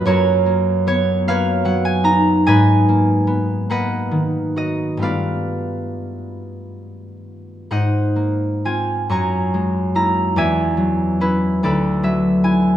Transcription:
<<
  \new Staff \with { instrumentName = "Harp" } { \time 6/8 \key gis \dorian \tempo 4. = 48 << { <b' cis'' fis''>4 cis''8 eis''8 fis''16 gis''16 ais''8 | gis''4. fis''4 dis''8 | f''2. | fis''4 gis''8 cis'''4 ais''8 |
gis''4 b'8 d''8 e''8 gis''8 | } \\ { <fis' ais'>4. <b' cis''>4. | <b' dis''>4. <b' dis''>4. | <b' d''>2. | <bis' dis''>4. <gis'' ais''>4. |
<d'' e''>4. <a' b'>4. | } >> }
  \new Staff \with { instrumentName = "Harp" } { \time 6/8 \key gis \dorian <fis, ais cis'>8 ais8 b8 ais8 fis8 dis'8 | gis,8 ais8 b8 ais8 dis8 fis'8 | <g, a b f'>2. | gis,8 ais8 <bis eis'>8 fis,8 gis8 <ais e'>8 |
e,8 fis8 <cis' e'>8 d,8 fis8 <b e'>8 | }
>>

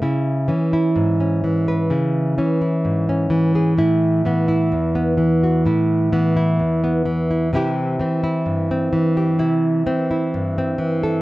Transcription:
\new Staff \with { instrumentName = "Nylon-string guitar" } { \time 4/4 \key cis \phrygian \tempo 4 = 64 << { e'8 cis'16 e'8 cis'8 b'16 e'8 cis'16 e'8 cis'8 gis'16 | e'8 b16 e'8 b8 fis'16 e'8 b16 e'8 b8 e'16 | <e c' e' g'>8 c'16 e'8 c'8 g'16 e'8 c'16 e'8 c'8 a'16 | } \\ { cis8 e8 gis,8 e8 cis8 e8 gis,8 e8 | a,8 e8 e,8 e8 a,8 e8 e,8 e8 | c8 e8 g,8 e8 c8 e8 g,8 e8 | } >> }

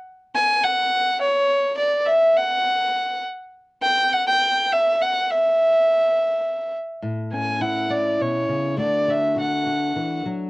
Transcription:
<<
  \new Staff \with { instrumentName = "Fiddle" } { \time 3/4 \key a \major \tempo 4 = 103 r8 gis''8 fis''4 cis''4 | d''8 e''8 fis''4. r8 | r8 g''8 fis''16 g''8. e''8 fis''8 | e''2~ e''8 r8 |
r8 gis''8 fis''8 d''8 cis''4 | d''8 e''8 fis''4. r8 | }
  \new Staff \with { instrumentName = "Steel-string acoustic guitar" } { \time 3/4 \key a \major << { r2. | r2. | r2. | r2. |
r8 cis'8 e'8 cis'4. | <a d' fis'>8 fis'8 fis'8 fis'4. | } \\ { r2. | r2. | r2. | r2. |
a,2 b,8 cis8 | d2 e8 fis8 | } >> }
>>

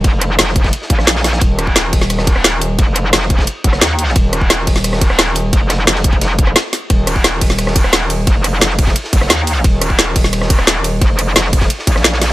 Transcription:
<<
  \new Staff \with { instrumentName = "Wobble bass" } { \clef bass \time 4/4 \key ees \minor \tempo 4 = 175 f,,4 f,,4 r8 bes,,4. | ees,,1 | f,,4 f,,4 r8 ges,,8 ees,4 | ees,,1 |
f,,4 f,,4 f,,4 r4 | ees,,1 | f,,4 f,,4 r8 ges,,8 ees,4 | ees,,1 |
f,,4 f,,4 r8 bes,,4. | }
  \new DrumStaff \with { instrumentName = "Drums" } \drummode { \time 4/4 <hh bd cymr>8 <hh cymr ss>8 <hh cymr sn>16 sn16 <hh bd cymr>16 <bd sn>16 <hh cymr>16 sn16 <hh bd cymr>16 <ss sn>16 <hh cymr sn>16 <cymr sn>16 <hho cymr sn>16 <cymr sn>16 | <hh bd cymr>8 <hh cymr ss>16 bd16 <hh cymr sn>8 <hh hho bd>16 sn16 <hh cymr ss>16 <ss sn>16 <hh bd cymr>16 ss16 <hh cymr sn>8 <hho cymr>8 | <hh bd cymr>8 <hh cymr ss>8 <hh cymr sn>16 sn16 <hh bd cymr>16 <bd sn>16 <hh cymr>8 <hh bd cymr>16 <ss sn>16 <hh cymr sn>16 cymr16 <hho cymr>16 sn16 | <hh bd cymr>8 <hh cymr ss>16 bd16 <hh cymr sn>8 <hh hho bd>16 sn16 <hh cymr ss>16 <ss sn>16 <hh bd cymr>16 ss16 <hh cymr sn>8 <hho cymr>8 |
<hh bd cymr>8 <hh cymr ss sn>8 <hh sn>16 <cymr sn>16 <hh bd>16 <bd cymr>16 <hh cymr sn>8 <hh bd cymr>16 ss16 <hh cymr sn>8 <hho cymr sn>8 | <hh bd cymr>8 <hh cymr ss>16 bd16 <hh cymr sn>8 <hh hho bd cymr>16 sn16 <hh cymr ss>16 <ss sn>16 <hh bd cymr>16 ss16 <hh cymr sn>8 <hho cymr>8 | <hh bd cymr>8 <hh cymr ss>8 <hh cymr sn>16 sn16 <hh bd cymr>16 <bd sn>16 <hh cymr>16 sn16 <hh bd cymr>16 <ss sn>16 <hh cymr sn>16 cymr16 <hho cymr>8 | <hh bd cymr>8 <hh cymr ss>16 bd16 <hh cymr sn>8 <hh hho bd cymr>16 sn16 <hh cymr ss>16 <ss sn>16 <hh bd cymr>16 ss16 <hh cymr sn>8 <hho cymr>8 |
<hh bd cymr>8 <hh cymr ss>8 <hh cymr sn>16 sn16 <hh bd cymr>16 <bd sn>16 <hh cymr>16 sn16 <hh bd cymr>16 <ss sn>16 <hh cymr sn>16 <cymr sn>16 <hho cymr sn>8 | }
>>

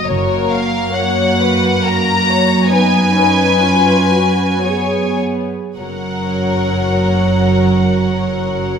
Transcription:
<<
  \new Staff \with { instrumentName = "Violin section" } { \time 3/4 \key fis \major \tempo 4 = 60 cis''8 eis''8 fis''4 ais''4 | gis''2~ gis''8 r8 | fis''2. | }
  \new Staff \with { instrumentName = "Violin section" } { \time 3/4 \key fis \major ais'4 cis''8 b'8 ais'8 cis''8 | b'2 cis''8 r8 | <ais' cis''>2. | }
  \new Staff \with { instrumentName = "Viola section" } { \time 3/4 \key fis \major << { fis'4 fis'8 fis'4. | dis'4 eis'8 fis'8 gis'8. r16 | fis'2. | } \\ { ais2. | b8 cis'8 cis'4 b8. r16 | fis2. | } >> }
  \new Staff \with { instrumentName = "Cello section" } { \clef bass \time 3/4 \key fis \major fis,2.~ | fis,2~ fis,8. r16 | fis,2. | }
  \new Staff \with { instrumentName = "Double bass section" } { \clef bass \time 3/4 \key fis \major fis,,4 r2 | r2. | fis,,2. | }
>>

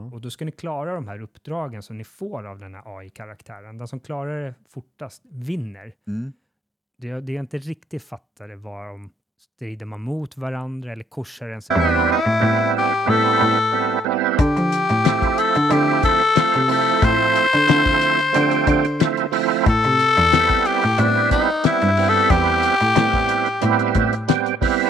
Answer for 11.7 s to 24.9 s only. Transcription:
<<
  \new Staff \with { instrumentName = "Tenor saxophone" } { \time 4/4 \key a \minor \tempo 4 = 91 d'8 e'4 g'8 a'4. r8 | g'4. a'8 g'8 a'4 a'8 | c''2.~ c''8 r8 | a'4. g'8 d'8 dis'8 \tuplet 3/2 { e'4 a'8 } |
g'2. r4 | }
  \new Staff \with { instrumentName = "Tonewheel organ" } { \time 4/4 \key a \minor <g b c' e'>8 r8 <g b c' e'>4 <g b c' e'>4 <g b c' e'>8 <g b c' e'>8 | r4 <f a c' e'>4 <f a c' e'>4 <f a c' f'>8 <f a c' e'>8~ | <f a c' e'>8 r8 <f a c' e'>4 <f a c' g'>4 <f a c' e'>8 <f a c' e'>8 | r4 <g b c' e'>4 <g b c' e'>4 <g b c' e'>8 <g b c' e'>8~ |
<g b c' e'>8 r8 <g b c' e'>4 <g b c' e'>4 <g b c' g'>8 <g b c' e'>8 | }
  \new Staff \with { instrumentName = "Cello" } { \clef bass \time 4/4 \key a \minor e,8 r16 a,16 a,4 a,8 a,4. | d16 f8 a,8 r8 d16 d8 r8. c8 r16 | a,8 r16 d16 d4 d8 d4. | a,16 c8 e,8 r8 a,16 a,8 r8. g,8 r16 |
e,8 r16 a,16 a,4 a,8 a,4. | }
  \new DrumStaff \with { instrumentName = "Drums" } \drummode { \time 4/4 r4 r4 r4 r4 | <hh bd>16 hh16 hh16 hh16 <hh sn>16 <hh bd>16 hh16 hh16 hh8 <hh bd>8 <hh sn>16 hh16 hho8 | <hh bd>8 hh16 hh16 <hh sn>16 <hh bd>16 hh16 hh16 hh16 hh16 <hh bd>16 hh16 <hh sn>16 hh16 hho8 | <hh bd>16 hh16 hh16 hh16 <hh sn>16 <hh bd>16 hh16 hh16 hh8 <hh bd>8 <hh sn>16 hh16 hho8 |
<hh bd>8 hh16 hh16 <hh sn>16 <hh bd>16 hh16 hh16 hh16 hh16 <hh bd>16 hh16 <hh sn>16 hh16 <hho bd sn>8 | }
>>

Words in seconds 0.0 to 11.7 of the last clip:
Och då ska ni klara de här uppdragen som ni får av den här AI-karaktären. Den som klarar det fortast vinner. Mm. Det, det jag inte riktigt fattade var om strider man mot varandra eller korsar ens